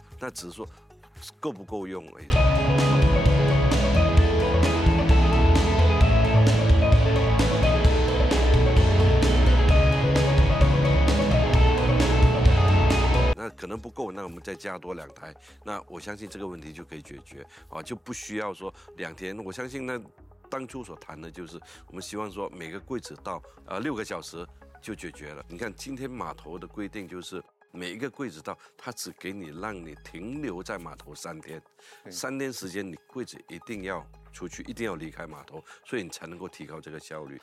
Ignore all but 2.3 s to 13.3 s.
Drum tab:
CC |x-x-x-x-x-x-x-x-|x-x-x-x-x-x-x-x-|x-x-x-x-x-x-x-x-|x-x-x-x-x-x-x-x-|
SD |----o-------o---|----o-------o---|----o-------oo--|----o-------o---|
BD |o-----o-o-------|o-----o-o-------|o-----o-o-------|o-----o-o-------|

CC |x-x-x-x-x-x-x-x-|x-x-x-x-x-x-x-x-|
SD |----o-------oo--|----o-------o---|
BD |o-----o-o-------|o-----o-o-------|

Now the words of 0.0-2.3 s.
那只是说够不够用而已。